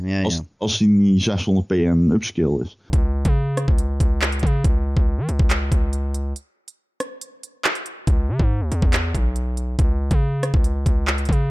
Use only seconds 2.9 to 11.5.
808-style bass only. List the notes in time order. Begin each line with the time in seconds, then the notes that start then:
2.93 C#2
3.25 C#3
3.68 C#2
4.00 C#2
4.43 C#3
4.64 C#2
4.97 C#2
5.18 E3
5.29 C#2
5.39 C#2
5.72 C#2
8.07 C#2
8.29 C#3
8.39 G#2
8.61 D2
8.72 E2
8.82 E2
9.15 B1
9.79 C#2
10.11 C#3
10.54 C#2
10.86 C#2
11.29 C#3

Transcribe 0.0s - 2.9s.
Ja, Als, ja. als die niet 600p en upscale is.